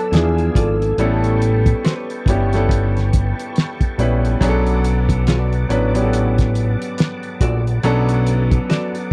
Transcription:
Already playing: F#3 B3 D4 E4 F#4 A4 B4 D5 E6
0.11 E2 F3 B3 D4 E4 G#4 F5 G#5, snare, closed hi-hat
0.17 G#4
0.38 closed hi-hat
0.55 G#1 F4 G#4 A4 D5, kick, closed hi-hat
0.82 closed hi-hat
0.98 A1 G3 B3 C#4 E4 A4 B4 G5 A5 C#6, closed hi-hat
1.24 closed hi-hat
1.42 closed hi-hat
1.66 kick, closed hi-hat
1.84 G4 B4 C#5, snare, closed hi-hat
2.10 closed hi-hat
2.26 G1 G3 B3 C#4 E4 G4, kick, closed hi-hat
2.53 G3 B3 C#4 E4 A4, snare, closed hi-hat
2.69 kick, closed hi-hat
2.97 snare, closed hi-hat
3.13 kick, closed hi-hat
3.39 closed hi-hat
3.56 snare, closed hi-hat
3.81 kick, closed hi-hat
3.98 A#1 G3 B3 C#4 E4 B4, closed hi-hat
4.25 closed hi-hat
4.41 B1 F#3 B3 C#4 D4 G#4 F#5 D6, kick, closed hi-hat
4.49 A4
4.67 closed hi-hat
4.84 closed hi-hat
5.09 kick, closed hi-hat
5.27 F#4 A4 D5, snare, closed hi-hat
5.53 closed hi-hat
5.69 A1 F#3 B3 C#4 D4 B4, closed hi-hat
5.94 F#3 B3 C#4 D4 G4, closed hi-hat
6.03 A4
6.13 closed hi-hat
6.38 kick, snare, closed hi-hat
6.55 closed hi-hat
6.82 closed hi-hat
6.98 snare, closed hi-hat
7.23 closed hi-hat
7.41 A#1 F#4 A4 D5, kick, closed hi-hat
7.67 closed hi-hat
7.83 B1 F#3 B3 C#4 D4 A4, closed hi-hat
8.09 closed hi-hat
8.27 closed hi-hat
8.51 kick, closed hi-hat
8.70 F#4 A4 D5, snare, closed hi-hat
8.95 closed hi-hat

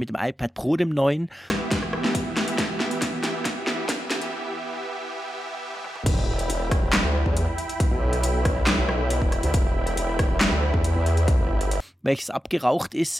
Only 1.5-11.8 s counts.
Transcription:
Already playing: E3 B3 G4 E5
1.71 kick, snare, closed hi-hat
1.83 cross-stick
1.93 cross-stick
2.04 snare
2.15 kick, closed hi-hat
2.37 cross-stick, snare, closed hi-hat
2.48 closed hi-hat
2.58 kick, snare, closed hi-hat
2.80 snare
2.91 closed hi-hat
3.02 kick, snare, closed hi-hat
3.23 snare, closed hi-hat
3.45 kick, snare, closed hi-hat
3.67 snare
3.89 kick, snare, closed hi-hat
4.10 snare, closed hi-hat
4.22 closed hi-hat
5.74 high tom
5.84 mid tom
5.96 mid tom
6.06 E1 E4 E5 G5 B5, kick, closed hi-hat, crash
6.39 closed hi-hat
6.50 E1, closed hi-hat
6.71 kick, cross-stick, closed hi-hat
6.82 E1
6.93 snare, clap, closed hi-hat
7.04 D2
7.26 E2, kick
7.37 closed hi-hat
7.58 closed hi-hat
7.69 closed hi-hat
7.80 kick, closed hi-hat
7.91 B1
8.13 closed hi-hat
8.23 closed hi-hat
8.45 kick, cross-stick, closed hi-hat
8.67 snare, clap, closed hi-hat
8.78 B1
8.89 cross-stick
9.10 closed hi-hat
9.22 E1, kick
9.32 cross-stick, closed hi-hat
9.43 D2, closed hi-hat
9.54 E1, kick, closed hi-hat
9.87 closed hi-hat
9.97 E1, closed hi-hat
10.19 kick, cross-stick, closed hi-hat
10.30 E1
10.41 snare, clap, closed hi-hat
10.52 D2
10.74 E2, kick
10.84 closed hi-hat
10.95 E2
11.06 closed hi-hat
11.17 closed hi-hat
11.28 kick, closed hi-hat
11.39 G1
11.61 closed hi-hat
11.71 closed hi-hat

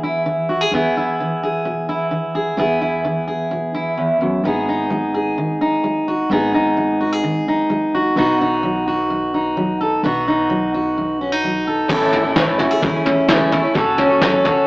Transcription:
Already playing: E2 B2 B3 G#4
0.03 E4
0.26 E3
0.49 F#4
0.61 G#4
0.71 E2 B3 E4 G#4
0.97 E4
1.20 E3
1.43 G#4
1.65 B2
1.89 E4
2.11 E3
2.35 G#4
2.57 E2 B3 E4 G#4
2.81 E4
3.05 E3
3.28 G#4
3.51 B2
3.74 E4
3.98 E2
4.21 F#2
4.44 G#1 G#2 B3 D#4 G#4
4.69 D#4
4.90 G#3
5.14 G#4
5.38 D#3
5.61 D#4
5.84 G#3
6.08 F#4
6.30 G#1 G#2 B3 D#4 G#4
6.54 D#4
6.77 G#3
7.01 F#4
7.12 G#4
7.24 D#3
7.48 D#4
7.70 G#3
7.95 F#4
8.16 B1 B2 B3 D#4 F#4
8.41 D#4
8.63 F#3
8.88 F#4
9.10 F#2
9.34 D#4
9.57 F#3
9.81 A4
10.03 B1 B2 B3 D#4 F#4
10.28 D#4
10.50 F#3
10.74 F#4
10.97 F#2
11.21 C#4
11.32 D#4
11.44 F#3
11.67 A4
11.88 A1 A2 E3 A3 C#4 E4 A4, kick, floor tom, crash
12.13 E4, floor tom
12.24 A3 C#4 E4 A4
12.35 A2 E3 A3 C#4 E4 A4, kick, snare, floor tom
12.58 A3 C#4 E4 F#4 A4, floor tom
12.71 G#4
12.81 E2 E3 A3 C#4 E4 A4, kick, floor tom
12.94 A3 C#4 E4
13.05 C#4, floor tom
13.28 A2 E3 A3 C#4 E4 A4, kick, snare, floor tom
13.51 A3 C#4 E4 A4, floor tom
13.62 A3 C#4 E4 A4
13.74 F#1 F#2 F#3 C#4 F#4 A4, kick, floor tom
13.98 C#4, floor tom
14.09 C#4 F#4 A4
14.21 F#3 C#4 F#4 A4, kick, snare, floor tom
14.44 F#3 C#4 F#4 A4, floor tom

